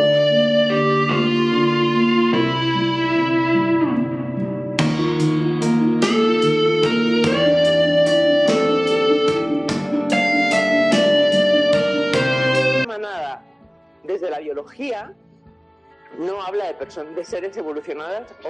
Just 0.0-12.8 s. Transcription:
0.00 1.07 D2 medium
0.00 0.69 D3 medium
0.00 0.73 D5 medium
0.29 1.09 A#3 soft
0.70 1.50 D3 soft
0.70 1.12 G4 medium
1.09 2.29 D2 medium
1.09 1.92 A#3 medium
1.09 2.33 F4 medium
1.52 2.31 D3 soft
1.94 2.33 A#3 soft
2.33 3.58 C2 loud
2.33 3.14 C3 medium
2.33 3.93 E4 medium
2.75 3.53 G3 soft
3.15 3.93 C3 soft
3.54 4.75 G1 medium
3.54 4.35 G3 soft
3.94 4.75 C3 soft
4.37 4.77 G3 soft
4.78 7.20 D#2 medium
4.78 5.17 D#3 soft
4.78 5.61 D#3 medium
4.78 5.59 F3 medium
4.78 5.60 A#3 medium
4.78 5.61 D#4 medium
4.78 5.61 A#4 medium
4.78 kick loud
4.78 crash medium
4.99 5.38 F4 soft
5.19 6.41 D#3 soft
5.19 closed hi-hat soft
5.39 5.80 F4 soft
5.61 6.01 F3 medium
5.61 6.01 A#3 soft
5.61 6.00 A#3 medium
5.61 6.00 D#4 medium
5.61 6.02 A#4 medium
5.61 closed hi-hat medium
5.81 6.22 F4 soft
6.01 6.84 D#3 soft
6.01 6.83 F3 soft
6.01 6.83 A#3 soft
6.01 6.82 A#3 medium
6.01 6.82 D#4 medium
6.01 6.85 A4 medium
6.01 snare medium
6.01 closed hi-hat medium
6.23 6.61 F4 soft
6.42 7.22 D#3 soft
6.42 closed hi-hat soft
6.63 7.03 F4 soft
6.83 7.23 A#3 medium
6.83 7.25 A#3 soft
6.83 7.24 D#4 soft
6.83 7.24 A#4 soft
6.83 7.26 A#4 medium
6.83 kick medium
6.83 closed hi-hat soft
7.05 7.24 F4 soft
7.24 9.71 E2 medium
7.24 8.06 E3 medium
7.24 9.65 E3 medium
7.24 8.04 G3 medium
7.24 8.04 C4 medium
7.24 8.06 D4 medium
7.24 8.06 G4 medium
7.24 8.06 D5 medium
7.24 kick medium
7.24 closed hi-hat medium
7.45 7.85 D4 soft
7.65 8.88 G4 soft
7.65 closed hi-hat soft
7.86 8.26 D4 soft
8.05 8.46 G3 soft
8.05 8.45 C4 soft
8.05 8.45 D4 medium
8.05 9.27 E4 soft
8.05 8.44 G4 medium
8.05 8.44 D5 medium
8.05 closed hi-hat medium
8.27 8.67 D4 soft
8.46 9.28 E3 soft
8.46 9.68 G3 soft
8.46 9.28 C4 soft
8.46 9.66 C4 medium
8.46 9.28 D4 medium
8.46 9.27 G4 medium
8.46 9.36 A4 medium
8.46 snare medium
8.46 closed hi-hat medium
8.68 9.08 D4 soft
8.87 9.68 G4 soft
8.87 closed hi-hat soft
9.09 9.48 D4 medium
9.27 9.69 C4 soft
9.27 9.68 D4 soft
9.27 9.68 E4 soft
9.27 9.69 G4 soft
9.27 kick medium
9.27 closed hi-hat soft
9.50 9.69 D4 soft
9.68 12.15 G1 medium
9.68 10.50 G2 medium
9.68 10.50 D3 medium
9.68 10.49 G3 medium
9.68 10.11 G3 medium
9.68 10.49 A#3 medium
9.68 10.50 D4 medium
9.68 10.51 A4 medium
9.68 kick loud
9.68 closed hi-hat medium
9.92 10.31 D4 medium
10.10 10.51 G3 medium
10.10 10.53 F5 medium
10.10 closed hi-hat soft
10.32 10.71 D4 soft
10.50 10.91 G3 medium
10.50 10.92 G3 soft
10.50 10.91 A#3 medium
10.50 10.90 D4 soft
10.50 10.90 A4 medium
10.50 10.90 E5 medium
10.50 closed hi-hat medium
10.72 11.12 D4 soft
10.91 11.74 G2 medium
10.91 11.74 D3 soft
10.91 11.74 G3 soft
10.91 11.31 G3 medium
10.91 11.72 A#3 medium
10.91 11.72 D4 medium
10.91 11.73 A4 medium
10.91 11.70 D5 medium
10.91 snare medium
10.91 closed hi-hat medium
11.13 11.51 D4 soft
11.32 11.72 G3 soft
11.32 closed hi-hat soft
11.53 11.91 D4 medium
11.73 12.13 G3 soft
11.73 12.12 G3 soft
11.73 12.14 A#3 soft
11.73 12.14 D4 soft
11.73 12.12 A#4 medium
11.73 kick medium
11.73 closed hi-hat soft
11.93 12.13 D4 soft
12.13 12.85 C2 medium
12.13 12.85 C3 medium
12.13 12.85 G3 medium
12.13 12.85 C4 medium
12.13 12.85 E4 medium
12.13 12.85 G4 medium
12.13 12.85 C5 medium
12.13 kick loud
12.13 closed hi-hat medium
12.33 12.73 C4 medium
12.53 12.85 G4 medium
12.53 closed hi-hat soft
12.74 12.85 C4 medium

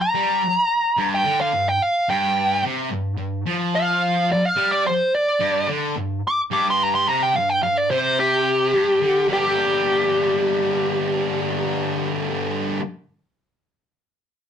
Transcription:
0.01 1.08 A#5 medium
0.15 0.41 G3 loud
0.98 1.25 G2 medium
1.15 1.40 G5 medium
1.25 1.52 D3 medium
1.41 1.67 F5 medium
1.53 1.75 G2 medium
1.69 1.82 G5 medium
1.82 2.08 F5 medium
2.09 2.63 G2 medium
2.09 2.63 G5 medium
2.63 2.90 C3 loud
2.90 3.13 G2 medium
3.18 3.41 G2 medium
3.46 4.29 F3 loud
3.75 4.28 F5 loud
4.30 4.45 D5 medium
4.30 muted distorted electric guitar stroke medium
4.45 4.71 F5 medium
4.57 4.84 G3 loud
4.72 4.85 D5 medium
4.87 5.13 C5 medium
5.15 5.67 D5 loud
5.40 5.67 G2 loud
5.68 5.95 D3 loud
5.96 6.18 G2 medium
6.27 6.39 D6 loud
6.51 7.06 G2 medium
6.51 6.66 D6 medium
6.70 6.83 C6 loud
6.83 6.94 A#5 loud
6.95 7.07 C6 medium
7.07 7.34 C3 loud
7.07 7.23 A#5 medium
7.23 7.36 G5 medium
7.34 7.57 G2 medium
7.34 7.49 F5 medium
7.49 7.62 G5 medium
7.63 7.85 G2 medium
7.63 7.76 F5 medium
7.77 7.90 D5 medium
7.91 8.73 C3 medium
7.91 8.17 C5 medium
8.20 9.26 G4 loud
8.73 9.00 G2 medium
9.01 9.27 D3 medium
9.28 12.78 G2 medium
9.28 12.78 D3 loud
9.28 12.79 G3 loud
9.28 12.80 A#3 loud
9.28 12.81 D4 loud
9.28 12.81 G4 loud
9.33 12.29 G4 medium

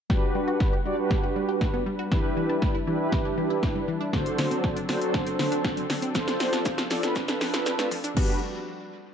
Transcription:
0.10 0.19 G3 medium
0.10 4.09 G3 medium
0.10 0.74 D4 medium
0.10 8.13 D4 medium
0.10 0.74 F#4 medium
0.10 0.74 G4 medium
0.10 4.09 B4 medium
0.10 0.74 B4 loud
0.10 2.10 F#5 medium
0.10 kick loud
0.10 snare medium
0.35 0.44 G3 medium
0.48 0.57 F#4 medium
0.60 kick loud
0.60 snare medium
0.73 0.82 G4 medium
0.85 0.95 G3 medium
0.85 0.96 D4 medium
0.85 0.96 F#4 medium
0.85 0.96 G4 medium
0.85 0.96 D5 medium
0.98 1.83 D4 medium
0.98 1.84 F#4 medium
0.98 1.84 G4 medium
0.98 1.84 B4 medium
1.11 1.20 G3 medium
1.11 kick loud
1.11 snare medium
1.23 1.33 F#4 medium
1.36 1.45 G3 medium
1.49 1.58 G4 medium
1.61 kick loud
1.61 snare medium
1.74 1.83 B3 medium
1.86 1.96 G3 medium
1.99 2.08 F#4 medium
2.11 2.21 E3 medium
2.11 2.76 D4 medium
2.11 2.76 E4 medium
2.11 4.11 E4 medium
2.11 2.76 G4 medium
2.11 2.76 B4 loud
2.11 kick loud
2.11 snare medium
2.37 2.46 E3 medium
2.49 2.59 D4 medium
2.62 kick loud
2.62 snare medium
2.75 2.84 E4 medium
2.87 2.97 E3 medium
2.87 2.98 D4 medium
2.87 2.98 E4 medium
2.87 2.98 G4 medium
2.87 2.98 B4 medium
3.00 3.85 D4 medium
3.00 3.85 E4 medium
3.00 3.85 G4 medium
3.00 3.85 B4 medium
3.12 3.22 E3 medium
3.12 kick loud
3.12 snare medium
3.25 3.34 D4 medium
3.38 3.47 E3 medium
3.50 3.60 E4 medium
3.63 kick loud
3.63 snare medium
3.75 3.85 G3 medium
3.88 3.97 E3 medium
4.01 4.10 D4 medium
4.13 4.22 D3 medium
4.13 6.13 F#3 medium
4.13 8.13 C4 medium
4.13 4.77 D4 medium
4.13 4.77 F#4 medium
4.13 8.13 A4 medium
4.13 4.77 A4 medium
4.13 4.78 C5 loud
4.13 kick loud
4.13 snare medium
4.26 closed hi-hat medium
4.38 4.48 D3 medium
4.38 snare medium
4.38 open hi-hat medium
4.51 4.60 C4 medium
4.51 closed hi-hat medium
4.64 kick loud
4.64 snare medium
4.76 4.86 D4 medium
4.76 closed hi-hat medium
4.89 4.98 D3 medium
4.89 5.00 D4 medium
4.89 5.00 F#4 medium
4.89 5.00 A4 medium
4.89 5.00 C5 loud
4.89 snare medium
4.89 open hi-hat medium
5.01 5.87 D4 medium
5.01 5.87 F#4 medium
5.01 5.87 A4 medium
5.01 5.87 C5 loud
5.01 closed hi-hat medium
5.14 5.23 D3 medium
5.14 kick loud
5.14 snare medium
5.27 5.36 C4 medium
5.27 closed hi-hat medium
5.39 5.49 D3 medium
5.39 snare medium
5.39 open hi-hat medium
5.52 5.61 D4 medium
5.52 closed hi-hat medium
5.64 kick loud
5.64 snare loud
5.77 5.86 F#3 medium
5.77 closed hi-hat medium
5.90 5.99 D3 medium
5.90 snare loud
5.90 open hi-hat medium
6.02 6.12 C4 medium
6.02 closed hi-hat medium
6.15 6.24 F3 loud
6.15 8.15 F3 medium
6.15 6.79 D4 medium
6.15 6.79 F4 medium
6.15 6.79 A4 medium
6.15 6.79 C5 loud
6.15 kick loud
6.15 snare loud
6.15 shaker medium
6.28 snare loud
6.28 closed hi-hat soft
6.28 shaker soft
6.40 6.49 F3 medium
6.40 snare loud
6.40 open hi-hat medium
6.40 shaker medium
6.53 6.62 D4 medium
6.53 snare loud
6.53 closed hi-hat medium
6.53 shaker medium
6.65 kick loud
6.65 snare loud
6.65 shaker medium
6.78 6.87 F4 medium
6.78 snare loud
6.78 closed hi-hat medium
6.78 shaker medium
6.90 7.00 F3 medium
6.90 7.01 D4 medium
6.90 7.01 F4 medium
6.90 7.01 A4 medium
6.90 7.01 D5 medium
6.90 snare loud
6.90 open hi-hat medium
6.90 shaker medium
7.03 7.89 D4 medium
7.03 7.89 F4 medium
7.03 7.89 A4 medium
7.03 7.89 B4 loud
7.03 snare loud
7.03 closed hi-hat medium
7.03 shaker medium
7.16 7.25 F3 medium
7.16 kick loud
7.16 snare loud
7.16 shaker medium
7.28 7.38 D4 medium
7.28 snare loud
7.28 closed hi-hat medium
7.28 shaker medium
7.41 7.50 F3 medium
7.41 snare loud
7.41 open hi-hat medium
7.41 shaker medium
7.54 7.63 F4 medium
7.54 snare loud
7.54 closed hi-hat medium
7.54 shaker medium
7.66 snare loud
7.66 shaker medium
7.79 7.88 A3 medium
7.79 snare loud
7.79 closed hi-hat medium
7.79 shaker medium
7.91 8.01 F3 medium
7.91 open hi-hat medium
7.91 shaker medium
8.04 8.13 D4 medium
8.04 closed hi-hat medium
8.04 shaker medium
8.17 8.40 G3 medium
8.17 8.40 B3 medium
8.17 8.40 D4 medium
8.17 8.40 F#4 loud
8.17 8.40 F#4 medium
8.17 8.40 G4 medium
8.17 8.40 B4 loud
8.17 8.40 B4 medium
8.17 kick loud
8.17 crash medium

